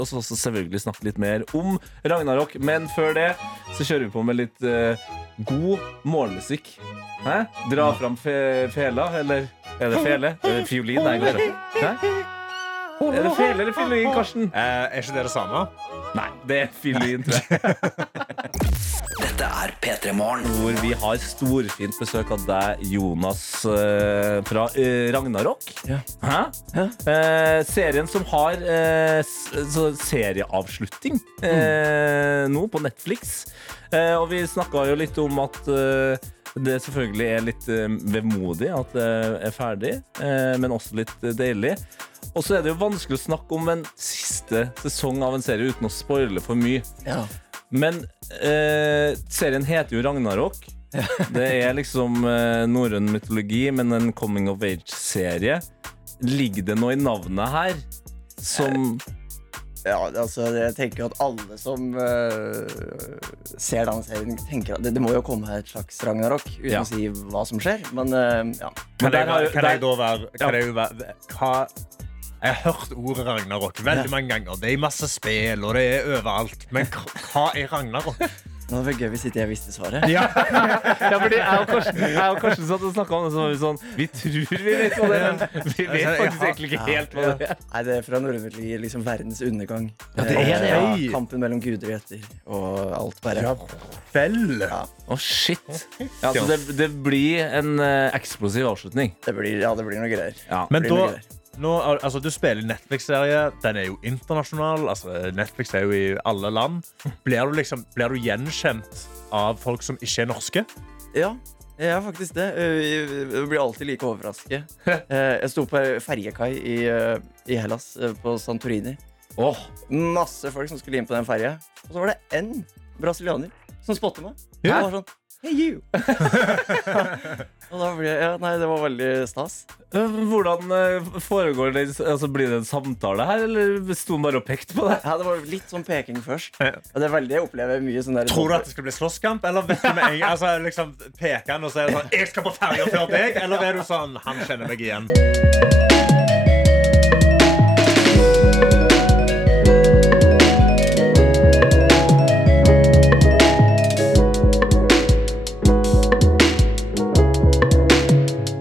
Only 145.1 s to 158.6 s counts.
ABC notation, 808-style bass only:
X:1
M:4/4
L:1/16
Q:1/4=160
K:G#m
V:1 name="808-style bass" clef=bass
C,,3 C,,2 C, C,,4 C,2 G,,2 C,,2 | C,,3 C,,3 C,,4 G,,6 | G,,,3 G,,,3 G,,,4 G,,,4 G,,,2 | G,,,3 G,,,3 D,,4 G,,,4 z2 |
C,,3 C,,2 C, C,,4 C,2 G,,2 C,,2 | C,,3 C,,3 C,,4 G,,6 | G,,,3 G,,,3 G,,,4 G,,,6 | G,,,3 G,,,3 D,,4 G,,,4 z2 |
C,,3 C,,2 C, C,,4 C,3 G,,3 |]